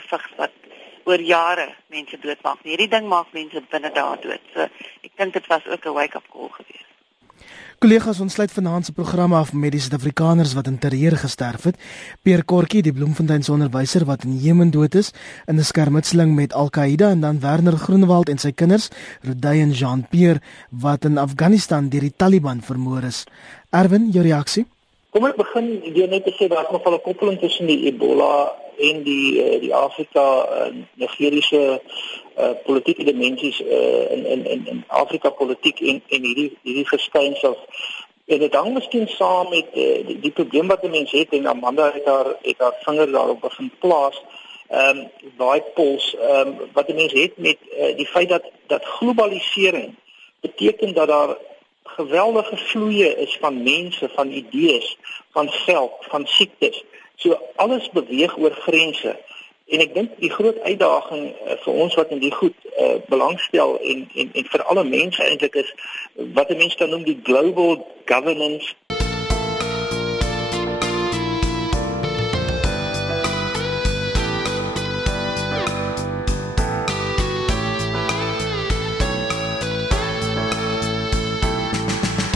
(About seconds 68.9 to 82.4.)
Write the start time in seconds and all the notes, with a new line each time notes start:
Already playing: A#2 A#3 F4 A4 D5 F5
69.00 A#1 A4, kick, closed hi-hat
69.30 A1 A#3 F4 E5 A5, kick, closed hi-hat
69.61 A#1 A#4, cross-stick, closed hi-hat
69.91 A#1 A#2, closed hi-hat
70.21 A#1 A#3 F4 A4 D5, kick, closed hi-hat
70.52 A#1 F4, closed hi-hat
70.66 A#3 F4 A4 D5
70.82 A#1 F4, cross-stick, closed hi-hat
71.12 A#1 E4, closed hi-hat
71.43 A#1, kick, closed hi-hat
71.72 C2 A#3 F4 A4 D5, kick, closed hi-hat
72.03 A#1 A4, high tom
72.18 mid tom
72.33 A#1 C5, mid tom
72.49 floor tom
72.63 G1 G2 B3 E4 G4 B4 D5, kick, closed hi-hat
72.94 G1, closed hi-hat
73.08 B3 E4 G4 E5
73.24 G1 B4, cross-stick, closed hi-hat
73.55 G1 B4, closed hi-hat
73.85 G1, kick, closed hi-hat
74.15 A1 B3 E4 G4 A4, kick, closed hi-hat
74.46 G1 B4, cross-stick, closed hi-hat
74.76 G1 B4, closed hi-hat
75.06 G1 G2 B3 E4 G4 D5, kick, closed hi-hat
75.37 G1, closed hi-hat
75.51 B3 E4 G4 D5
75.67 G1, cross-stick, closed hi-hat
75.97 G1, closed hi-hat
76.27 G1, kick, closed hi-hat
76.57 A1 B3 E4 G4 A4, kick, closed hi-hat
76.88 G1 G4, cross-stick, closed hi-hat
77.18 G1 F#4, kick, closed hi-hat
77.48 A1 A2 A3 E4 G4 C#5, kick, closed hi-hat
77.79 A1, closed hi-hat
77.93 A3 E4 G4 B4
78.09 A1 A4, cross-stick, closed hi-hat
78.40 A1, closed hi-hat
78.58 G4
78.70 A1 A4, kick, closed hi-hat
79.00 B1 A3 E4 G4 C#5, kick, closed hi-hat
79.30 A1, cross-stick, closed hi-hat
79.61 A1 B4, closed hi-hat
79.90 A1 A2 A3 E4 G4 A4 C#5, kick, closed hi-hat
80.22 A1, closed hi-hat
80.36 A3 E4 G4 C#5
80.51 A1, cross-stick, closed hi-hat
80.82 A1, closed hi-hat
81.12 A1, kick, closed hi-hat
81.42 B1 A3 E4 G4 A4, kick, closed hi-hat
81.72 A1, snare
81.88 snare
82.03 A1, snare
82.18 snare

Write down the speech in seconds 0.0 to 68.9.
vigs wat oor jare mense doodmaak nie. Hierdie ding maak mense binne dae dood. So ek dink dit was ook 'n wake-up call geweest. Kollegas, ons sluit vanaand se program af met die Suid-Afrikaners wat in terreur gesterf het. Pierre Kortjie, die Bloemfontein se onderwyser wat in Jemen dood is in 'n skermutseling met Al-Qaeda en dan Werner Groenewald en sy kinders, Rodey en Jean-Pierre wat in Afghanistan deur die Taliban vermoor is. Erwin, jou reaksie? Kom ek begin deur net te sê daar is nog 'n koppeling tussen die Ebola en die uh, die Afrika uh, Nigeriese uh, politieke dimensies uh, in in in in Afrika politiek en en hierdie hierdie verskynsels en dit hang miskien saam met uh, die, die probleem wat mense het en Amanda het haar het haar vinger daarop begin plaas ehm um, daai pols ehm um, wat mense het met uh, die feit dat dat globalisering beteken dat daar geweldige vloeie is van mense, van idees, van geld, van siektes. So alles beweeg oor grense. En ek dink die groot uitdaging uh, vir ons wat in die goed uh, belangstel en en en vir alle mense eintlik is wat mense kan noem die global governance